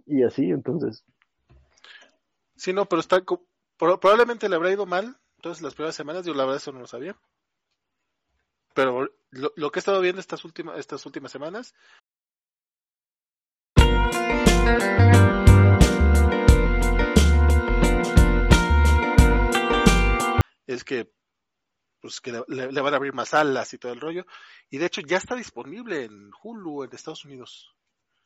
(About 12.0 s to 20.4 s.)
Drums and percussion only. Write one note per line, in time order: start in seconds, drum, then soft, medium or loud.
13.78 kick loud
13.78 closed hi-hat medium
14.12 closed hi-hat medium
14.46 snare loud
14.46 closed hi-hat medium
14.80 closed hi-hat medium
15.14 closed hi-hat medium
15.47 kick medium
15.47 closed hi-hat medium
15.81 kick medium
15.81 snare loud
15.81 closed hi-hat medium
16.15 closed hi-hat medium
16.48 kick loud
16.48 closed hi-hat medium
16.82 closed hi-hat medium
17.16 snare loud
17.16 closed hi-hat medium
17.50 closed hi-hat medium
17.84 closed hi-hat medium
18.03 snare soft
18.17 kick medium
18.17 closed hi-hat medium
18.51 kick medium
18.51 snare medium
18.51 closed hi-hat medium
18.85 snare soft
18.85 closed hi-hat medium
19.18 kick loud
19.18 closed hi-hat medium
19.52 closed hi-hat medium
19.86 snare loud
19.86 closed hi-hat medium
20.20 closed hi-hat medium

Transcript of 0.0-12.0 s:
Y así, entonces. Sí, no, pero está, probablemente le habrá ido mal, entonces las primeras semanas, yo la verdad eso no lo sabía pero lo, lo, que he estado viendo estas últimas estas últimas semanas